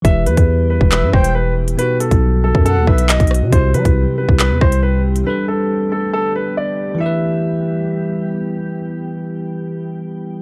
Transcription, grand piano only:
\new Staff \with { instrumentName = "Grand piano" } { \time 4/4 \key e \minor \tempo 4 = 138 e''8 b'4 b'8 b'8 c''8 b'8 r8 | b'8 a'4 a'8 a'8 b'8 dis''4 | c''8 b'4 b'8 b'8 c''8 b'8 r8 | b'8 a'4 a'8 a'8 b'8 d''4 |
e''2. r4 | r1 | }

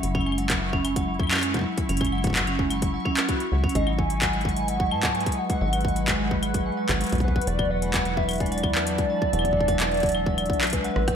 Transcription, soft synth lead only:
\new Staff \with { instrumentName = "Soft synth lead" } { \time 4/4 \key fis \minor \tempo 4 = 129 r1 | r1 | dis''8 gis''4. fis''8 a''8 gis''8 fis''8~ | fis''4. r2 b'8 |
d''8 fis''4 e''8 d''2~ | d''2. b'4 | }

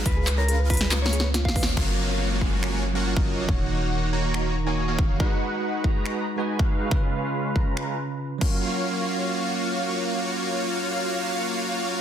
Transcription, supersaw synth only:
\new Staff \with { instrumentName = "Supersaw synth" } { \time 4/4 \key fis \major \tempo 4 = 140 <gis cis' eis' b' eis''>4. <gis cis' eis' b' ais''>4 r4. | <ais eis' fis' cis'' eis''>4. <ais eis' fis' cis'' gis''>4 r16 <ais eis' fis' cis'' fis''>8 <ais eis' fis' cis'' dis''>8. | <ais dis' fis' cis'' fis''>4. <ais dis' fis' cis'' ais''>4 r16 <ais dis' fis' cis'' gis''>8 <ais dis' fis' cis'' eis''>8. | <gis dis' fis' b' fis''>4. <gis dis' fis' b' ais''>4 r16 <gis dis' fis' b' gis''>8 <gis dis' fis' b' eis''>8. |
<gis cis' eis' b' eis''>4. <gis cis' eis' b' ais''>4 r4 <ais eis' fis' cis'' eis''>8~ | <ais eis' fis' cis'' eis''>1~ | <ais eis' fis' cis'' eis''>1 | }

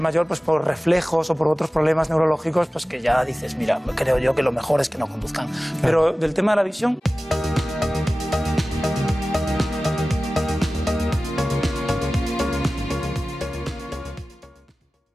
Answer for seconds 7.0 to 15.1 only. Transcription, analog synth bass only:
\new Staff \with { instrumentName = "Analog synth bass" } { \clef bass \time 4/4 \key ees \mixolydian \tempo 4 = 118 r8 ees,16 ees,16 r8 ees,,16 ees,16 r8 ees,16 ees,16 r16 ees,,16 ees,16 des,16 | r8 ees,16 des,16 r8 ees,16 ees,16 r8 ees,16 ees,16 r16 ees,16 ees,16 ees,16 | r8 des,16 des,16 r8 aes,,16 des,16 r8 des,16 des,16 r16 aes,,16 des,16 des,16 | r8 des,16 des,16 r8 des,16 des,16 r8 des,16 des,16 r16 des,16 des,16 aes,,16 | }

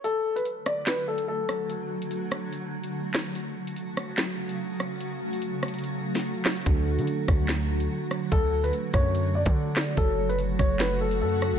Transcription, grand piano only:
\new Staff \with { instrumentName = "Grand piano" } { \time 4/4 \key d \lydian \tempo 4 = 145 a'8. b'16 r8 d''8 b'8 a'8 a'4 | r1 | r1 | r1 |
r1 | a'8. b'16 r8 cis''4 d''4. | a'8. b'16 r8 cis''8 b'8 a'8 a'4 | }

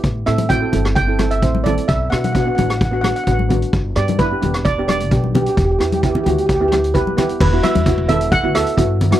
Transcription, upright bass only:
\new Staff \with { instrumentName = "Upright bass" } { \clef bass \time 4/4 \key e \minor \tempo 4 = 130 a,,8 a,4 g,,4. a,,4 | b,,8 b,4 a,,4. a,,4 | g,,8 g,4 e,,4. b,,4 | e,,8 e,4 d,4. e,,4 |
e,,8 r16 e,8 e,,4 d,8 r16 g,4 | }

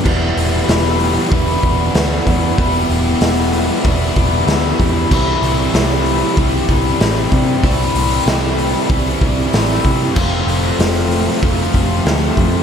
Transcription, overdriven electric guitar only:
\new Staff \with { instrumentName = "Overdriven electric guitar" } { \clef bass \time 4/4 \key c \major \tempo 4 = 95 <e, b, e g b e'>2 <e, b, e g b e'>2 | <e, b, e g b e'>2 <e, b, e g b e'>2 | <c e g c' e'>2 <c e g c' e'>2 | <c e g c' e'>2 <c e g c' e'>2 |
<f, c f a c' f'>2 <f, c f a c' f'>2 | }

